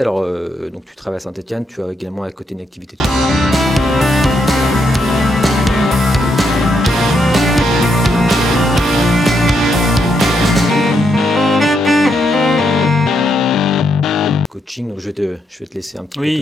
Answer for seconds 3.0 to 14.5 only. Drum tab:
CC |x---------------|----------------|----------------|----------------|
HH |----o---o---o---|o---o---o---o---|o---o---o---o---|o---o---o---o---|
SD |----o-------o---|----o-------o---|----o-------o---|----o-------o-oo|
BD |o-----o---o-----|o-----o---o-----|o-----o---o-----|o-----o---o-----|

CC |----------------|----------------|
HH |----------------|----------------|
SD |----------------|----------------|
BD |----------------|----------------|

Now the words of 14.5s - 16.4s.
coaching. Donc je vais te, je vais te laisser un petit oui, peu.